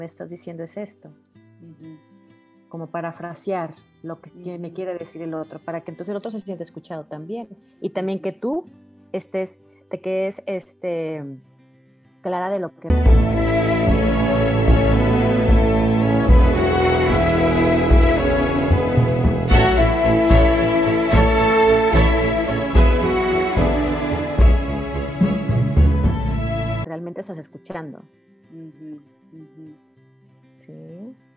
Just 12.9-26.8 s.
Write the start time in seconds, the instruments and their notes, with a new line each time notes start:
Already playing: trombone section B2, string section A3 F#4 A4 A5, cello section B3, french horn section B3, flute section B4, violin section B4
13.04 double bass section A1, tuba A1, trombone section A2, string section A3 E4 A4 E5, cello section A3, french horn section A3, violin section A4 E5, viola section A4, flute section A4, taiko
13.33 trombone section E3, french horn section E4, cello section E4, flute section E5, violin section E5
13.87 trombone section C#3, french horn section C#4, cello section C#4, violin section C#5, flute section C#5, taiko
14.67 trombone section C#3, french horn section C#4, cello section C#4, violin section C#5, flute section C#5, taiko
14.94 trombone section B2, cello section B3, french horn section B3, violin section B4, flute section B4
15.47 trombone section A2, cello section A3, french horn section A3, violin section A4, flute section A4, taiko
16.01 trombone section C#3, cello section C#4, french horn section C#4, violin section C#5, flute section C#5
16.28 tuba E1, double bass section E1, trombone section B2, cello section B3, string section B3 G#4, french horn section B3, viola section G#4 B4, flute section B4, violin section B4 E5, taiko
16.55 trombone section F#3, cello section F#4, french horn section F#4, flute section F#5, violin section F#5
17.09 trombone section E3, cello section E4, french horn section E4, flute section E5, violin section E5, taiko
17.90 trombone section E3, cello section E4, french horn section E4, violin section E5, flute section E5, taiko
18.16 trombone section C#3, cello section C#4, french horn section C#4, flute section C#5, violin section C#5
18.70 trombone section B2, cello section B3, french horn section B3, flute section B4, violin section B4, taiko low-mid
18.97 taiko mid
19.24 taiko low
19.50 tuba A1, double bass section A1, trombone section F#3, string section C#4 E4 A4 E5, french horn section F#4, cello section F#4, viola section A4 C#5, violin section E5 F#5, flute section F#5, taiko
19.77 tuba A1, double bass section A1, trombone section E3, french horn section E4, cello section E4, viola section A4 C#5, violin section E5, flute section E5
20.04 double bass section A1, tuba A1, viola section A4, violin section C#5
20.30 double bass section A1, tuba A1, viola section A4 C#5, violin section E5, taiko
20.58 double bass section A1, tuba A1, viola section A4 C#5, violin section E5
20.85 double bass section A1, tuba A1, viola section A4, violin section C#5
21.12 double bass section A1, tuba A1, trombone section A3, french horn section A4, viola section A4 C#5, cello section A4, violin section E5 A5, flute section A5, taiko
21.39 double bass section A1, tuba A1, viola section A4 C#5, violin section E5
21.67 tuba A1, double bass section A1, viola section A4, violin section C#5
21.92 double bass section A1, tuba A1, trombone section E3, french horn section E4, cello section E4, viola section A4 C#5, flute section E5, violin section E5, taiko
22.21 tuba A1, double bass section A1, viola section A4 C#5, violin section E5
22.47 double bass section A1, tuba A1, trombone section C#3, french horn section C#4, cello section C#4, viola section A4, violin section C#5, flute section C#5
22.75 tuba E1, double bass section E2, trombone section B2, french horn section B3, cello section B3, string section B3 G#4, viola section G#4 B4, flute section B4, violin section B4 E5, taiko
23.01 tuba E1, double bass section E2, trombone section F#3, french horn section F#4, cello section F#4, viola section G#4 B4, violin section E5 F#5, flute section F#5
23.29 tuba E1, double bass section E2, viola section G#4, violin section B4
23.55 tuba E1, double bass section E2, trombone section D3, french horn section D4, cello section D4, viola section G#4 B4, flute section D5, violin section D5 E5, taiko
23.83 tuba E1, double bass section E2, viola section G#4 B4, violin section E5
24.10 tuba E1, double bass section E2, viola section G#4, violin section B4
24.38 double bass section C#2, tuba C#2, timpani C#3, trombone section C#3, french horn section C#4, string section C#4, cello section C#4, viola section G#4 C#5, flute section C#5, violin section C#5 E5, taiko
24.47 timpani C#3
24.54 timpani C#3
24.62 double bass section C#2, timpani C#3, viola section C#5
24.66 tuba C#2, timpani C#3, viola section G#4, violin section E5
24.78 timpani C#3
24.93 tuba C#2, double bass section C#2, timpani C#3, viola section G#4, violin section C#5
25.00 timpani C#3
25.08 timpani C#3
25.15 timpani C#3
25.21 tuba C#2, double bass section C#2, timpani C#3, viola section G#4 C#5, violin section E5, taiko high
25.30 timpani C#3
25.38 timpani C#3
25.46 double bass section C#2, tuba C#2, timpani C#3, viola section G#4 C#5, taiko mid
25.50 timpani C#3, violin section E5
25.61 timpani C#3
25.69 timpani C#3
25.76 tuba C#2, double bass section C#2, timpani C#3, viola section B3 G#4, violin section B4 C#5, taiko low
25.84 timpani C#3
25.91 timpani C#3
26.04 double bass section A1, cello section A2, viola section A3, french horn section A3 C#4, string section C#4 E4 A4 E5, violin section A4, taiko
26.30 viola section E4, violin section E5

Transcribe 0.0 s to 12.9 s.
estás diciendo es esto. Como parafrasear lo que me quiere decir el otro, para que entonces el otro se sienta escuchado también. Y también que tú estés, te quedes este, clara de lo que